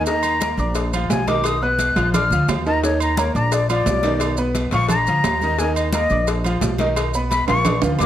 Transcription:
Already playing: D#2
0.06 D#3 D#4 D#5 A#5, cowbell, high conga, maracas
0.23 high conga, low agogo, maracas
0.41 A#3 A#4 A#5, cowbell, high conga, low timbale, low agogo, maracas
0.57 A#1 D4 D5 D6, high conga, maracas
0.75 cowbell, high conga, low agogo, maracas
0.93 F3 F4 F5, high conga, low agogo, maracas
1.10 B1 G#5, cowbell, high conga, low timbale, maracas
1.27 D#3 D#4 D#5 D6, cowbell, high conga, low agogo, maracas
1.44 D#6, cowbell, high conga, low agogo, maracas
1.62 B3 B4 B5 F#6, high conga
1.79 cowbell, high conga, low timbale, low agogo, maracas
1.96 A#1 F3 F4 F5, cowbell, high conga, low agogo, maracas
2.13 D4 D5 D6 F6, cowbell, high conga, low conga, low agogo, maracas
2.31 D2 F3 F4 F5, high conga, low conga, maracas
2.48 D#2, cowbell, high conga, low timbale, low agogo, maracas
2.66 D#3 D#4 D#5 A#5, maracas
2.83 D#3 D#4 C#5 D#5, cowbell, high conga, maracas
3.00 A#5, high conga, low agogo, maracas
3.17 A#3 A#4 C#5 A#5, cowbell, high conga, low timbale, low agogo, maracas
3.35 A#1 D4 D5 A#5 D6, high conga, maracas
3.52 D5, cowbell, high conga, low agogo, maracas
3.70 F3 F4 D5 F5, high conga, low agogo, maracas
3.86 B1, cowbell, high conga, low timbale, maracas
4.03 D#3 D#4 D5, cowbell, high conga, low agogo, maracas
4.20 cowbell, high conga, low agogo, maracas
4.37 B3 B4 B5, high conga, maracas
4.55 cowbell, high conga, low timbale, low agogo, maracas
4.71 A#1 F3 F4 F5 C#6, cowbell, high conga, low agogo, maracas
4.88 D4 D5 A#5 D6, cowbell, high conga, low conga, low agogo, maracas
5.06 D2 F3 F4 F5, high conga, maracas
5.24 D#2, cowbell, high conga, low timbale, low agogo, maracas
5.41 D#3 D#4 D#5, high conga, maracas
5.58 D#3 D#4 D#5 G#5, cowbell, high conga, maracas
5.75 D#5, high conga, low agogo, maracas
5.93 A#3 A#4 D#5 A#5, cowbell, high conga, low timbale, low agogo, maracas
6.10 A#1 D4 D5 D6, high conga, maracas
6.27 cowbell, high conga, low agogo, maracas
6.44 F3 F4 F5, high conga, low agogo, maracas
6.61 B1, cowbell, high conga, low timbale, maracas
6.78 D#3 D#4 D#5, cowbell, high conga, low agogo, maracas
6.96 cowbell, high conga, low agogo, maracas
7.14 B3 B4 B5, high conga, maracas
7.30 B5, cowbell, high conga, low timbale, low agogo, maracas
7.47 A#1 F3 F4 F5 C#6, cowbell, high conga, high timbale, low agogo, maracas
7.65 D4 D5 D6, cowbell, high conga, low conga, high timbale, low agogo, maracas
7.82 D2 F3 F4 F5, high conga, low conga, high timbale, maracas
7.99 D#2 A#2 A#3 D6, cowbell, high conga, low timbale, low agogo, maracas

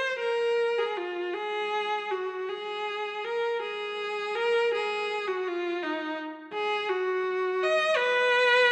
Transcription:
Already playing: C5
0.20 A#4
0.78 G#4
0.97 F4
1.34 G#4
2.11 F#4
2.49 G#4
3.24 A#4
3.62 G#4
4.35 A#4
4.75 G#4
5.27 F#4
5.47 F4
5.83 D#4
6.53 G#4
6.90 F#4
7.63 D#5
7.97 B4

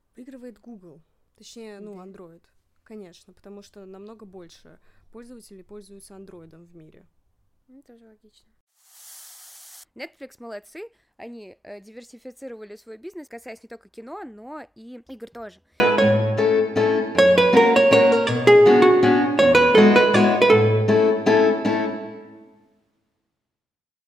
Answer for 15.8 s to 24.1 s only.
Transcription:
Already playing: B4
15.98 A2 C#5
16.37 A3 C#4 E4 A4
16.76 A3 C#4 E4 A4
17.15 F#2 C#5
17.38 B4
17.53 A#3 C#4 F#4 A#4
17.57 A#4
17.76 C#5
17.91 A#3 C#4 F#4 A#4 C#5
18.12 A#4
18.27 B2 C#5
18.47 G#4
18.66 B3 C#4 D4 F#4
18.82 F#4
19.03 B3 C#4 D4 F#4
19.39 E2 C#5
19.55 B4
19.75 G#3 B3 E4 F#4 A4
19.96 B4
20.13 G#3 B3 E4 F#4 C#5
20.42 B4
20.50 A2 A4
20.88 A3 C#4 E4 A4
21.26 A3 C#4 E4 A4
21.65 A3 C#4 E4 A4

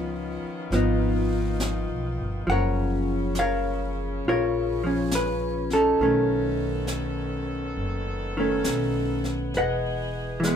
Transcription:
Already playing: C#2 D#3 F3 B3 C#4 D#4 F4 B4
0.44 muted upright bass stroke
0.71 G#1 F3 B3 D#4, brush sweep, snare
0.75 D#4
1.60 snare, hi-hat pedal
1.89 B1
2.18 G1
2.44 F#1 C#3 F3 C#4, brush sweep
2.50 C#4 A#4 C#5 F#5
3.35 snare, hi-hat pedal
3.39 A#4 C#5 F5
4.22 A#1, brush sweep
4.28 F4 A#4 C#5
4.84 F3 C#4
5.11 B4, snare, hi-hat pedal
5.70 C#4 A4, snare
5.75 D#4
5.97 B1 D#3 B3 A4, brush sweep
6.01 D#3 A3 C#4
6.87 snare, hi-hat pedal
7.75 F#1, brush sweep
8.37 D#3 A3 C#4
8.64 B1, snare, hi-hat pedal
9.24 snare
9.54 E1 E3 G#4 B4 D#5, brush sweep, snare
9.58 F#5
10.40 E3, snare, hi-hat pedal
10.44 G#3 B3

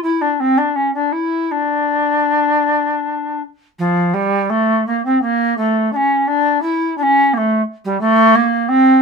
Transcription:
0.03 E4
0.21 D4
0.40 C4
0.57 D4
0.75 C#4
0.94 D4
1.12 E4
1.51 D4
3.78 F3
4.13 G3
4.49 A3
4.86 A#3
5.05 C4
5.21 A#3
5.57 A3
5.92 C#4 D4
6.27 D4
6.61 E4
6.97 D4
7.02 C#4
7.33 A3 A#3
7.84 G3
8.00 A3
8.35 A#3
8.68 C4

